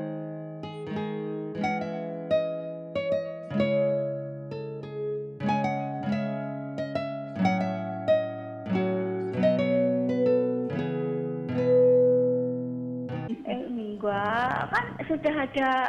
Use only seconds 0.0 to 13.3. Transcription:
0.00 0.85 D#3 soft
0.00 0.86 G#3 soft
0.00 0.90 D#4 soft
0.00 0.59 C5 medium
0.63 0.95 G#4 medium
0.87 1.54 D#3 soft
0.87 1.56 G#3 soft
0.93 1.60 D#4 soft
0.93 1.61 G#4 medium
1.55 3.51 E3 soft
1.55 3.52 G#3 soft
1.61 3.53 C#4 soft
1.61 1.80 F#5 medium
1.81 2.29 E5 medium
2.31 2.93 D#5 medium
2.95 3.11 C#5 medium
3.12 3.58 D#5 medium
3.50 5.39 C#3 soft
3.50 5.42 G#3 soft
3.58 5.44 E4 soft
3.58 4.49 C#5 medium
4.51 4.82 A4 medium
4.83 5.14 G#4 medium
5.40 6.02 C#3 medium
5.40 6.05 G#3 soft
5.46 6.08 C#4 soft
5.46 5.64 G#5 medium
5.64 6.11 F#5 medium
6.03 7.35 C#3 medium
6.03 7.35 G#3 soft
6.09 7.38 C#4 soft
6.09 6.75 E5 medium
6.78 6.95 D#5 medium
6.95 7.42 E5 medium
7.35 8.65 A2 medium
7.35 8.68 F#3 soft
7.42 8.71 C#4 soft
7.42 7.60 F#5 medium
7.61 8.07 E5 medium
8.08 8.73 D#5 medium
8.66 9.36 A2 medium
8.66 9.33 F#3 soft
8.73 9.39 C#4 soft
8.73 9.40 F#4 medium
9.33 10.69 B2 medium
9.33 10.72 F#3 soft
9.40 10.74 B3 soft
9.40 9.58 D#5 medium
9.59 10.07 C#5 medium
10.09 10.26 B4 medium
10.26 10.78 A4 medium
10.70 11.48 C#3 soft
10.70 11.51 E3 soft
10.75 11.54 B3 soft
10.75 11.55 G#4 medium
11.49 13.08 B2 soft
11.49 13.11 E3 soft
11.55 13.13 B3 soft
11.55 13.14 B4 medium
13.09 13.28 B2 soft
13.09 13.28 D#3 soft
13.15 13.28 B3 soft

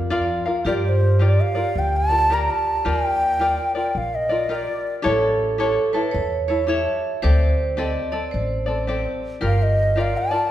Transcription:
0.00 0.38 F2 medium
0.00 0.10 F4 medium
0.00 0.41 F4 medium
0.00 0.10 A#4 medium
0.00 0.11 A#4 medium
0.00 0.11 F5 medium
0.10 0.45 F4 medium
0.10 0.45 A#4 medium
0.10 0.45 D5 medium
0.10 0.44 F5 medium
0.46 0.65 F4 soft
0.46 0.65 A#4 soft
0.46 0.65 F5 medium
0.65 1.36 G2 medium
0.65 1.20 F4 medium
0.65 2.91 G4 medium
0.65 1.19 G4 medium
0.65 1.20 A#4 medium
0.65 1.21 D5 medium
0.65 0.73 D5 medium
0.85 1.25 C5 medium
0.85 0.90 D5 medium
1.19 1.55 F4 medium
1.19 1.54 G4 medium
1.19 1.54 A#4 medium
1.19 1.53 D5 medium
1.24 1.44 D5 medium
1.42 1.80 F5 loud
1.55 2.11 F4 soft
1.55 2.10 A#4 soft
1.55 2.09 D5 medium
1.76 2.47 D2 medium
1.76 1.98 G5 medium
1.97 2.35 A5 loud
2.09 2.29 F4 soft
2.09 2.30 A#4 medium
2.09 2.29 D5 soft
2.30 2.84 F4 medium
2.30 2.84 G4 medium
2.30 2.85 A#4 medium
2.30 2.85 D5 medium
2.30 2.52 A#5 loud
2.50 2.90 A5 medium
2.85 3.57 D#2 medium
2.85 3.39 F4 medium
2.85 3.39 G4 medium
2.85 3.40 A#4 medium
2.85 5.11 A#4 medium
2.85 3.40 D5 medium
2.89 3.76 G5 loud
3.39 3.74 F4 medium
3.39 3.74 G4 medium
3.39 3.75 A#4 medium
3.39 3.74 D5 medium
3.75 4.30 F4 soft
3.75 4.30 A#4 soft
3.75 4.28 D5 medium
3.75 3.99 G5 medium
3.95 4.66 A#1 medium
3.95 4.16 F5 medium
4.15 4.52 D#5 medium
4.29 4.48 F4 soft
4.29 4.49 A#4 soft
4.29 4.49 D5 medium
4.49 5.02 F4 medium
4.49 5.02 G4 medium
4.49 5.03 A#4 medium
4.49 5.03 D5 medium
4.49 4.56 D#5 medium
4.55 4.95 D5 medium
5.02 5.76 A1 medium
5.02 5.58 E4 medium
5.02 5.58 G4 medium
5.02 5.58 A4 medium
5.02 5.59 A4 medium
5.02 5.59 C#5 medium
5.58 5.94 E4 medium
5.58 5.93 G4 medium
5.58 5.95 A4 medium
5.58 5.93 A4 medium
5.58 5.92 C#5 medium
5.93 6.49 E4 soft
5.93 6.49 A4 medium
5.93 6.14 B4 medium
5.93 6.47 C#5 medium
6.11 6.85 E2 medium
6.11 6.47 C#5 medium
6.48 6.66 E4 medium
6.48 6.67 A4 medium
6.48 6.68 C#5 medium
6.48 6.67 C#5 medium
6.67 7.23 E4 medium
6.67 7.22 G4 medium
6.67 7.23 A4 medium
6.67 7.22 C#5 medium
6.67 7.25 E5 loud
7.22 7.95 D2 medium
7.22 7.77 C4 medium
7.22 7.76 G4 medium
7.22 7.77 A4 medium
7.22 7.79 C5 loud
7.22 7.78 D5 medium
7.77 8.12 C4 medium
7.77 8.12 G4 medium
7.77 8.12 A4 medium
7.77 8.11 D5 medium
7.77 8.14 D#5 medium
8.12 8.67 C4 soft
8.12 8.66 A4 medium
8.12 8.66 D5 medium
8.12 8.33 D5 medium
8.31 9.05 A1 medium
8.31 9.18 C5 medium
8.66 8.87 C4 soft
8.66 8.87 A4 soft
8.66 8.87 D5 medium
8.87 9.41 C4 medium
8.87 9.40 G4 medium
8.87 9.41 A4 medium
8.87 9.97 D5 medium
9.41 10.13 G1 medium
9.41 9.96 F4 medium
9.41 9.95 G4 medium
9.41 10.50 A#4 medium
9.41 9.97 A#4 medium
9.46 9.64 F5 medium
9.63 10.02 D#5 medium
9.96 10.32 F4 medium
9.96 10.31 G4 medium
9.96 10.31 A#4 medium
9.96 10.30 D5 medium
10.01 10.19 F5 medium
10.18 10.50 A5 medium
10.31 10.50 F4 soft
10.31 10.50 A#4 soft
10.31 10.50 D5 medium

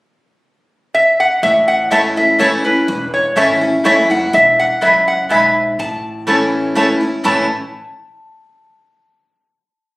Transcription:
0.94 1.20 E5 medium
1.20 1.41 F#5 medium
1.43 2.48 A1 loud
1.43 2.35 A2 medium
1.43 1.69 E5 medium
1.68 1.91 F#5 medium
1.91 2.15 E3 medium
1.91 2.00 A3 medium
1.91 2.16 A3 medium
1.91 2.16 C#4 medium
1.91 2.00 E4 medium
1.91 2.15 E4 loud
1.91 2.01 C#5 loud
1.91 1.98 E5 medium
1.91 2.01 A5 loud
2.16 2.39 C#4 soft
2.16 2.39 E4 medium
2.16 2.38 E5 medium
2.39 2.64 E3 medium
2.39 2.48 A3 medium
2.39 2.64 A3 medium
2.39 2.64 C#4 medium
2.39 2.49 E4 loud
2.39 2.63 E4 loud
2.39 2.64 C#5 medium
2.39 2.49 C#5 medium
2.39 2.49 A5 loud
2.64 2.88 C#4 medium
2.64 2.87 E4 medium
2.64 3.10 B4 medium
2.88 3.24 E1 medium
2.88 3.81 E2 medium
3.14 3.37 C#5 medium
3.36 3.78 G#1 medium
3.36 3.61 E3 medium
3.36 3.46 A3 medium
3.36 3.61 A3 medium
3.36 3.61 C#4 medium
3.36 3.46 E4 loud
3.36 3.60 E4 medium
3.36 3.46 C#5 loud
3.36 3.84 E5 medium
3.36 3.46 A5 medium
3.61 3.85 C#4 medium
3.61 3.84 E4 medium
3.84 4.27 F#1 medium
3.84 4.09 E3 medium
3.84 3.94 A3 medium
3.84 4.09 A3 medium
3.84 4.10 C#4 medium
3.84 3.94 E4 medium
3.84 4.09 E4 loud
3.84 3.94 C#5 medium
3.84 4.09 E5 medium
3.84 3.95 A5 medium
4.10 4.33 C#4 soft
4.10 4.32 E4 medium
4.10 4.32 F#5 loud
4.33 4.69 E1 loud
4.33 4.82 E2 medium
4.33 4.60 E5 loud
4.59 4.81 F#5 loud
4.81 5.23 C#2 medium
4.81 5.28 F#2 medium
4.81 4.91 B3 medium
4.81 4.91 E4 loud
4.81 4.91 B4 medium
4.81 5.08 E5 medium
4.81 4.92 G#5 medium
5.08 5.31 F#5 medium
5.29 5.72 B1 medium
5.29 5.77 G#2 medium
5.29 5.39 B3 medium
5.29 5.40 E4 medium
5.29 5.40 B4 medium
5.29 5.76 E5 loud
5.29 5.40 G#5 loud
5.79 6.85 A1 loud
5.79 6.72 A2 medium
5.79 6.72 A5 loud
6.27 6.73 E3 medium
6.27 6.37 A3 medium
6.27 6.74 A3 medium
6.27 6.74 C#4 medium
6.27 6.37 E4 medium
6.27 6.74 E4 medium
6.27 6.37 C#5 loud
6.27 6.37 A5 medium
6.75 7.00 E3 medium
6.75 6.85 A3 medium
6.75 7.00 A3 medium
6.75 7.01 C#4 medium
6.75 6.85 E4 medium
6.75 6.99 E4 medium
6.75 6.86 C#5 medium
6.75 6.86 A5 medium
7.01 7.24 C#4 soft
7.01 7.23 E4 medium
7.24 7.48 A1 loud
7.24 7.45 A2 medium
7.24 7.45 E3 medium
7.24 7.44 A3 medium
7.24 7.45 A3 loud
7.24 7.45 C#4 medium
7.24 7.45 E4 medium
7.24 7.45 C#5 medium
7.24 7.48 A5 medium
7.24 7.46 A5 loud

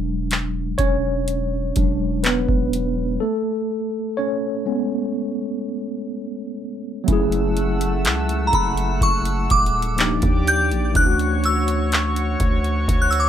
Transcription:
0.00 0.75 E1 loud
0.00 1.76 F#3 medium
0.00 1.76 G#3 soft
0.00 1.76 D4 medium
0.31 clap loud
0.31 closed hi-hat medium
0.78 1.72 E1 loud
0.78 2.21 C#4 medium
0.78 2.28 C#5 loud
0.78 kick medium
0.78 closed hi-hat medium
1.28 closed hi-hat medium
1.76 2.46 E1 loud
1.76 2.20 F#3 soft
1.76 2.20 G#3 soft
1.76 2.21 D4 medium
1.76 kick medium
1.76 closed hi-hat medium
2.23 3.18 B3 medium
2.23 3.24 B4 medium
2.23 clap loud
2.23 closed hi-hat medium
2.49 3.18 E1 medium
2.49 kick medium
2.73 closed hi-hat medium
3.20 4.14 A3 medium
3.20 4.13 A4 medium
4.17 4.66 C#4 medium
4.17 6.55 C#5 medium
4.66 7.04 G#3 medium
4.66 7.04 B3 soft
4.66 7.04 C#4 medium
7.04 9.92 F#3 medium
7.04 9.93 A3 medium
7.04 closed hi-hat medium
7.08 8.06 F#1 loud
7.08 9.96 A3 medium
7.08 9.95 C#4 medium
7.08 9.96 E4 medium
7.08 9.96 F#5 medium
7.08 9.96 E6 medium
7.08 kick loud
7.13 9.97 G#4 medium
7.32 closed hi-hat soft
7.57 closed hi-hat medium
7.81 closed hi-hat medium
8.05 8.51 C#2 loud
8.05 clap loud
8.05 closed hi-hat medium
8.29 closed hi-hat medium
8.47 8.54 A#5 medium
8.53 9.00 F#1 loud
8.53 8.99 B5 medium
8.53 kick medium
8.53 closed hi-hat medium
8.77 closed hi-hat soft
9.01 9.48 F#1 loud
9.01 9.47 C#6 medium
9.01 kick loud
9.01 closed hi-hat medium
9.25 closed hi-hat medium
9.50 10.20 D#1 loud
9.50 10.43 D6 loud
9.50 kick medium
9.50 closed hi-hat medium
9.66 closed hi-hat medium
9.82 closed hi-hat medium
9.96 10.94 F3 medium
9.96 10.95 A#3 medium
9.96 10.95 D4 medium
9.96 10.96 D#4 medium
9.96 10.94 G4 medium
9.96 10.94 D5 medium
9.96 10.94 D6 medium
9.96 clap loud
9.96 closed hi-hat medium
10.01 10.96 G4 medium
10.22 10.73 D#2 loud
10.22 kick loud
10.22 closed hi-hat medium
10.47 10.62 G6 loud
10.47 closed hi-hat medium
10.71 10.94 A#1 loud
10.71 closed hi-hat medium
10.91 13.28 E3 medium
10.91 13.28 A3 medium
10.95 12.36 D2 loud
10.95 13.28 C#4 medium
10.95 13.28 D4 medium
10.95 13.28 F#4 medium
10.95 13.28 C#5 medium
10.95 13.28 C#6 medium
10.95 11.41 F#6 loud
10.95 kick loud
10.95 closed hi-hat medium
11.00 11.04 E4 medium
11.06 13.28 F#4 medium
11.19 closed hi-hat soft
11.44 12.98 E6 medium
11.44 closed hi-hat medium
11.68 closed hi-hat medium
11.92 clap loud
11.92 closed hi-hat medium
12.16 closed hi-hat medium
12.40 12.87 D2 loud
12.40 kick medium
12.40 closed hi-hat medium
12.64 closed hi-hat soft
12.88 13.28 D2 loud
12.88 kick medium
12.88 closed hi-hat medium
13.02 13.10 F#6 medium
13.11 13.19 E6 medium
13.11 closed hi-hat medium
13.20 13.28 D6 medium

